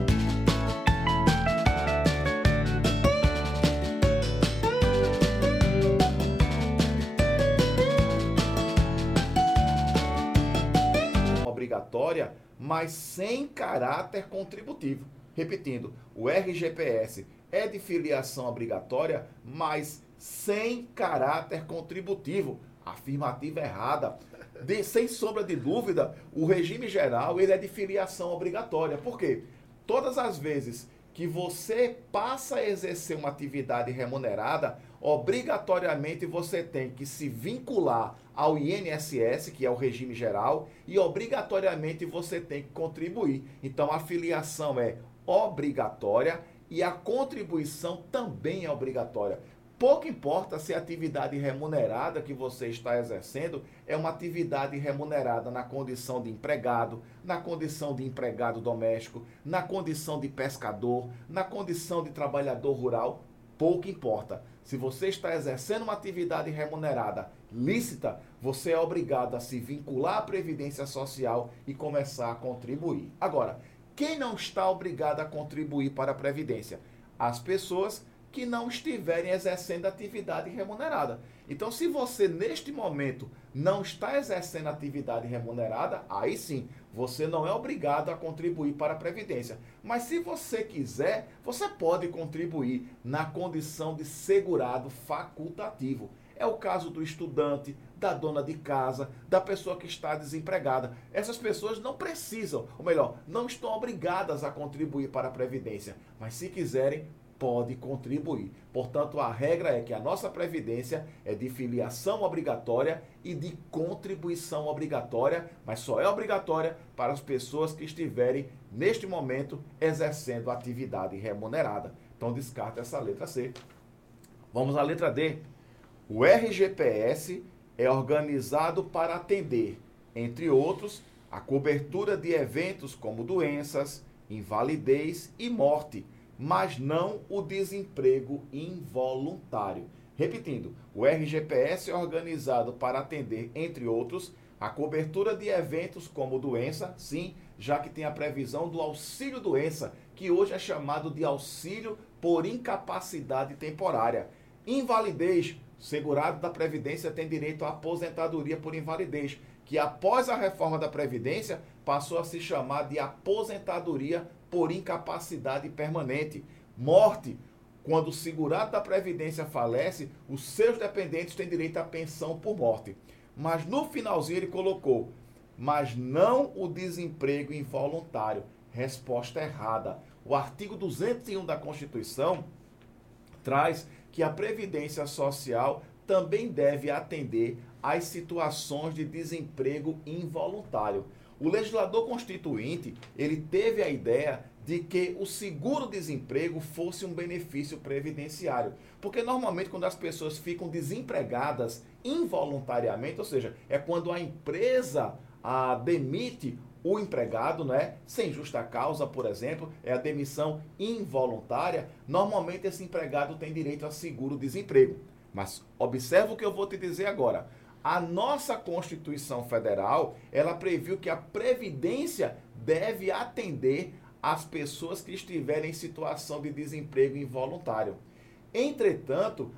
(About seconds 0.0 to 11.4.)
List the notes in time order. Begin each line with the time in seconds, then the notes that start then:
Already playing: E5
0.08 A1 A2 E3 A3 C#4 A4, kick, snare
0.18 snare
0.27 A3 C#4 A4, snare
0.46 E3 A3 C#4 A4 B4 C#5 E5, snare, hi-hat pedal
0.67 A3 C#4 A4, snare
0.73 A4
0.87 E1 A2 E3 A3 C#4 A4 A5, kick, snare
1.07 B5, snare
1.26 E3 A3 C#4 A4 G5, snare, hi-hat pedal
1.46 E5, snare
1.57 snare
1.65 D2 D3 A3 D4 F#4 A4 D5 E5 F#5, kick, snare
1.76 snare
1.86 E5, snare
1.93 F#5
2.05 D3 A3 D4 F#4 D5, snare, hi-hat pedal
2.25 A3 D4 F#4 C#5, snare
2.45 A1 D3 A3 D4 F#4 D5, kick, snare
2.65 F#4, snare
2.84 D3 A3 D4 F#4 E5, snare, hi-hat pedal
3.04 D5, floor tom
3.23 D2 D3 A3 D4 F#4 A4 D5 F#5, kick, snare
3.34 snare
3.44 snare
3.54 snare
3.62 D3 A3 D4 F#4, snare, hi-hat pedal
3.82 A3 D4 F#4, snare
4.02 A1 D3 A3 D4 F#4 C#5, kick, snare
4.22 B4, snare
4.41 D3 A3 D4 F#4 A4, snare, hi-hat pedal
4.63 B4, snare
4.81 G1 G2 D3 G3 B3 D4 G4 B4 D5 G5, kick, snare
4.92 snare
5.01 G3 B3 D4 G4, snare
5.10 A4, snare
5.20 A1 G3 B3 D4 G4 D5, snare, hi-hat pedal
5.41 G3 B3 D4 G4 D5, snare
5.61 B1 G2 D3 G3 B3 D4 G4, kick, snare
5.80 snare
5.86 C#5
5.99 C#2 G3 B3 D4 G4 F#5, snare, hi-hat pedal
6.20 E5, snare
6.39 D2 D3 A3 B3 F#4 B4 D5 F#5, kick, snare
6.50 snare
6.59 A3 B3 F#4, snare
6.65 A4
6.78 D3 A3 B3 F#4, snare, hi-hat pedal
6.98 A3 B3 F#4, snare
7.18 A1 D3 A3 B3 F#4 D5, kick, snare
7.39 C#5, snare
7.57 D3 A3 B3 F#4 B4, snare, hi-hat pedal
7.78 C#5, snare
7.89 snare
7.97 A1 A2 E3 A3 C#4 E4, kick, snare
8.09 snare
8.17 A3 C#4 E4, snare
8.36 E3 A3 C#4 E4 A4 D5 E5, snare, hi-hat pedal
8.56 A3 C#4 E4 C#5 E5, snare
8.67 snare
8.76 E1 A2 E3 A3 C#4 E4, kick, snare
8.97 snare
9.16 E3 A3 C#4 E4 G5, snare, hi-hat pedal
9.36 F#5, snare
9.46 snare
9.55 D2 D3 A3 D4 F#4, kick, snare
9.66 snare
9.76 snare
9.86 snare
9.94 D3 A3 D4 F#4 A4 C#5 F#5, snare, hi-hat pedal
10.15 A3 D4 F#4 D5, snare
10.34 A1 D3 A3 D4 F#4 E5, kick, snare
10.55 E5, snare
10.74 D3 A3 D4 F#4 F#5, snare, hi-hat pedal
10.94 E5, snare
11.13 G1 G2 D3 G3 B3 D4 G4 A4 D5 G5, kick, snare
11.24 snare
11.33 G3 B3 D4 G4, snare
11.40 B4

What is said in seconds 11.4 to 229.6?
obrigatória mas sem caráter contributivo. Repetindo, o RGPS é de filiação obrigatória, mas sem caráter contributivo. Afirmativa errada. De, sem sombra de dúvida, o regime geral ele é de filiação obrigatória. Por quê? Todas as vezes que você passa a exercer uma atividade remunerada, obrigatoriamente você tem que se vincular ao INSS, que é o regime geral, e obrigatoriamente você tem que contribuir. Então a filiação é obrigatória e a contribuição também é obrigatória. Pouco importa se a atividade remunerada que você está exercendo é uma atividade remunerada na condição de empregado, na condição de empregado doméstico, na condição de pescador, na condição de trabalhador rural, pouco importa. Se você está exercendo uma atividade remunerada lícita, você é obrigado a se vincular à Previdência Social e começar a contribuir. Agora, quem não está obrigado a contribuir para a Previdência? As pessoas que não estiverem exercendo atividade remunerada. Então, se você neste momento não está exercendo atividade remunerada, aí sim, você não é obrigado a contribuir para a Previdência. Mas se você quiser, você pode contribuir na condição de segurado facultativo. É o caso do estudante, da dona de casa, da pessoa que está desempregada. Essas pessoas não precisam, ou melhor, não estão obrigadas a contribuir para a Previdência. Mas se quiserem, pode contribuir. Portanto, a regra é que a nossa previdência é de filiação obrigatória e de contribuição obrigatória, mas só é obrigatória para as pessoas que estiverem neste momento exercendo atividade remunerada. Então descarta essa letra C. Vamos à letra D. O RGPS é organizado para atender, entre outros, a cobertura de eventos como doenças, invalidez e morte mas não o desemprego involuntário. Repetindo, o RGPS é organizado para atender, entre outros, a cobertura de eventos como doença, sim, já que tem a previsão do auxílio doença, que hoje é chamado de auxílio por incapacidade temporária. Invalidez, segurado da Previdência tem direito à aposentadoria por invalidez, que após a reforma da Previdência passou a se chamar de aposentadoria por incapacidade permanente. Morte. Quando o segurado da Previdência falece, os seus dependentes têm direito à pensão por morte. Mas no finalzinho ele colocou, mas não o desemprego involuntário. Resposta errada. O artigo 201 da Constituição traz que a Previdência Social também deve atender às situações de desemprego involuntário. O legislador constituinte, ele teve a ideia de que o seguro-desemprego fosse um benefício previdenciário. Porque normalmente quando as pessoas ficam desempregadas involuntariamente, ou seja, é quando a empresa a, demite o empregado, né, sem justa causa, por exemplo, é a demissão involuntária, normalmente esse empregado tem direito a seguro-desemprego. Mas observa o que eu vou te dizer agora. A nossa Constituição Federal, ela previu que a previdência deve atender as pessoas que estiverem em situação de desemprego involuntário. Entretanto,